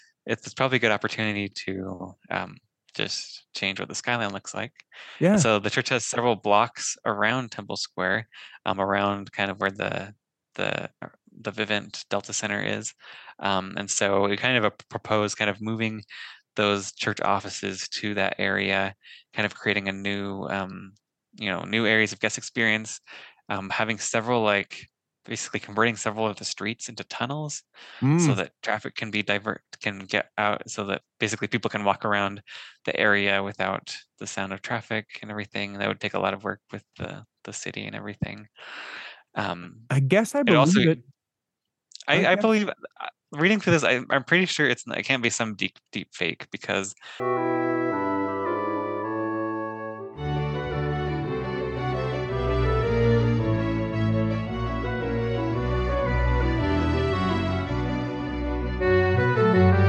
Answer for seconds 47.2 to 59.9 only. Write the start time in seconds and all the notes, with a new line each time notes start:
Already playing: B2 E5 G5
47.21 F#4
47.37 E4
47.92 G2 D4 B5
48.27 G4
48.46 G#2 F4 D5
48.66 E4
48.76 D4
48.83 F4
49.01 A2 E4 C#5 A5
49.99 G4
50.17 D2 D3 F#4 A4 F#5
50.36 D4 F#4 D5
50.53 F#4 A4 B4 F#5
50.71 D2 D3 D4 F#4 A4 D5
50.89 F#4 A4 F#5
51.07 D4 E4 F#4 D5
51.24 C2 C3 C4 F#4 A4 C5
51.43 D4 F#4 D5
51.60 C4 A4 C5
51.77 C2 C3 D4 F#4 D5 F#5
51.94 C4 A4 C5 E5
52.13 D4 F#4 D5
52.30 B1 B2 B3 G4 B4 E5
52.47 D4 B4 D5
52.65 B3 G4 A4 B4
52.82 A#1 A#2 A#3 G#4 A#4 D5
53.02 D4 A#4 D5
53.20 A#3 D4 G#4 A#4
53.38 A1 A2 E4 A4 C#5
53.58 C#4 C#5 E5
53.75 E4 A4 C#5
53.93 A1 A2 C#4 C#5 E5
54.11 E4 A4 C#5
54.30 C#4 C#5 D5 E5
54.48 A#1 A#2 A#3 F#4 F#5
54.66 C#4 E4 E5
54.84 A#3 F#4 B4 F#5
55.01 A#1 A#2 C#4 E4 A#4 C#5 E5
55.18 A#3 F#4 F#5
55.36 C#4 E4 E5
55.53 B1 B2 D4 F#4 B4 D5
55.71 B3 D4 D5
55.88 D4 F#4 B4 C#5
56.06 B1 B2 B3 D4 B4 D5
56.24 D4 F#4 B4
56.41 B3 D4 E4 D5
56.59 E1 E2 D4 G4 D5 E5
56.77 B3 E4 E5
56.94 D4 G4 D5
57.12 F#1 F#2 C#4 F#4 F#5
57.30 A#3 E4 E5
57.48 C#4 F#4 F#5
57.67 B1 B2 D4 F#4 B4 D5
57.86 B3 D4 D5
58.05 D4 F#4 B4
58.23 B1 B2 B3 D4 D5
58.41 D4 F#4 B4
58.61 B3 D4 D5
58.79 F#2 F#3 F#4
59.17 B2 B3 B4
59.35 A2 F#3 A3 A4
59.53 F#2 F#3 F#4
59.72 G2 G3 G4